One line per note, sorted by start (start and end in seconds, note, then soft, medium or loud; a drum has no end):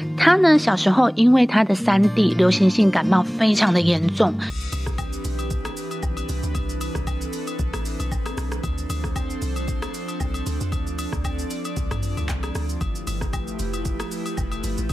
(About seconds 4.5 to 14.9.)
4.50 4.68 C2 loud
4.50 8.60 E3 medium
4.50 12.77 C4 medium
4.50 8.60 D4 medium
4.50 6.53 G4 medium
4.50 8.60 B4 medium
4.61 shaker medium
4.72 5.17 C2 loud
4.72 open hi-hat medium
4.72 high agogo medium
4.72 shaker loud
4.86 kick medium
4.86 cross-stick medium
4.86 shaker medium
4.98 kick medium
4.98 high agogo medium
4.98 low woodblock medium
4.98 shaker medium
5.13 shaker medium
5.25 5.69 B1 medium
5.25 open hi-hat medium
5.25 shaker medium
5.39 high agogo medium
5.39 shaker medium
5.51 kick loud
5.51 shaker medium
5.65 cross-stick loud
5.65 high agogo medium
5.65 shaker medium
5.77 open hi-hat medium
5.77 shaker medium
5.91 high agogo medium
5.91 shaker soft
6.03 6.25 B1 loud
6.03 kick medium
6.03 low woodblock medium
6.03 shaker medium
6.17 high agogo medium
6.17 shaker soft
6.29 6.41 C2 medium
6.29 open hi-hat medium
6.29 shaker loud
6.43 6.53 D2 medium
6.43 shaker medium
6.55 6.89 C2 loud
6.55 8.62 A4 medium
6.55 kick loud
6.55 high agogo medium
6.55 shaker medium
6.69 shaker medium
6.81 open hi-hat medium
6.81 high agogo medium
6.81 shaker loud
6.95 7.28 C2 loud
6.95 kick medium
6.95 cross-stick medium
6.95 shaker medium
7.07 kick medium
7.07 high agogo medium
7.07 low woodblock medium
7.07 shaker medium
7.21 shaker medium
7.33 open hi-hat medium
7.33 shaker medium
7.47 high agogo medium
7.47 shaker medium
7.59 7.71 B1 loud
7.59 kick loud
7.59 shaker medium
7.73 7.96 A1 medium
7.73 cross-stick loud
7.73 high agogo medium
7.73 shaker medium
7.85 open hi-hat medium
7.85 shaker medium
8.00 8.13 B1 medium
8.00 high agogo medium
8.00 shaker medium
8.12 8.34 A1 loud
8.12 kick loud
8.12 low woodblock medium
8.12 shaker medium
8.26 cross-stick medium
8.26 high agogo medium
8.26 shaker soft
8.37 8.60 B1 medium
8.37 cross-stick loud
8.37 open hi-hat medium
8.37 shaker loud
8.52 cross-stick loud
8.52 shaker medium
8.63 8.86 D2 loud
8.63 14.93 F3 medium
8.63 12.77 D4 medium
8.63 12.77 A4 medium
8.63 10.70 C5 medium
8.63 kick loud
8.63 high agogo medium
8.63 shaker medium
8.78 shaker medium
8.90 9.34 D2 loud
8.90 open hi-hat medium
8.90 high agogo medium
8.90 shaker loud
9.04 kick medium
9.04 cross-stick medium
9.04 shaker medium
9.16 kick medium
9.16 high agogo medium
9.16 low woodblock medium
9.16 shaker medium
9.30 shaker medium
9.42 9.86 C2 medium
9.42 open hi-hat medium
9.42 shaker medium
9.56 high agogo medium
9.56 shaker medium
9.68 kick loud
9.68 shaker medium
9.82 cross-stick loud
9.82 high agogo medium
9.82 shaker medium
9.94 open hi-hat soft
9.94 shaker medium
10.08 high agogo medium
10.08 shaker medium
10.20 10.43 C2 loud
10.20 kick loud
10.20 low woodblock medium
10.20 shaker medium
10.34 high agogo medium
10.34 shaker soft
10.46 10.59 D2 medium
10.46 open hi-hat medium
10.46 shaker loud
10.61 10.74 F2 loud
10.61 shaker medium
10.72 11.07 D2 loud
10.72 12.79 D5 medium
10.72 kick loud
10.72 high agogo medium
10.72 shaker medium
10.87 shaker medium
10.99 open hi-hat medium
10.99 high agogo medium
10.99 shaker loud
11.13 11.45 D2 loud
11.13 kick medium
11.13 cross-stick medium
11.13 shaker medium
11.24 kick medium
11.24 high agogo medium
11.24 low woodblock medium
11.24 shaker medium
11.39 shaker medium
11.50 open hi-hat medium
11.50 shaker medium
11.65 high agogo medium
11.65 shaker medium
11.77 11.89 C2 loud
11.77 kick loud
11.77 shaker medium
11.91 12.13 A1 medium
11.91 cross-stick loud
11.91 mid tom loud
11.91 high agogo medium
11.91 shaker medium
12.03 open hi-hat soft
12.03 shaker medium
12.17 12.27 D2 medium
12.17 high agogo medium
12.17 shaker soft
12.29 12.51 C2 loud
12.29 kick loud
12.29 clap medium
12.29 low woodblock medium
12.29 shaker medium
12.43 cross-stick medium
12.43 high agogo medium
12.43 shaker soft
12.55 12.77 D2 medium
12.55 cross-stick loud
12.55 open hi-hat medium
12.55 shaker loud
12.69 shaker medium
12.81 13.03 G1 loud
12.81 14.93 A3 medium
12.81 14.93 E4 medium
12.81 14.88 G4 medium
12.81 14.93 B4 medium
12.81 kick loud
12.81 high agogo medium
12.81 shaker medium
12.95 shaker medium
13.07 13.52 G1 loud
13.07 open hi-hat medium
13.07 high agogo medium
13.07 shaker loud
13.21 kick medium
13.21 cross-stick medium
13.21 shaker medium
13.33 kick medium
13.33 high agogo medium
13.33 low woodblock medium
13.33 shaker medium
13.48 shaker medium
13.59 14.04 F1 medium
13.59 open hi-hat medium
13.59 shaker medium
13.74 high agogo medium
13.74 shaker medium
13.85 kick loud
13.85 shaker medium
14.00 cross-stick loud
14.00 high agogo medium
14.00 shaker medium
14.11 open hi-hat soft
14.11 shaker medium
14.26 high agogo medium
14.26 shaker soft
14.37 14.60 F1 loud
14.37 kick loud
14.37 low woodblock medium
14.37 shaker medium
14.52 high agogo medium
14.52 shaker soft
14.64 14.76 G1 medium
14.64 open hi-hat medium
14.64 shaker loud
14.78 14.88 A1 medium
14.78 shaker medium
14.89 high agogo medium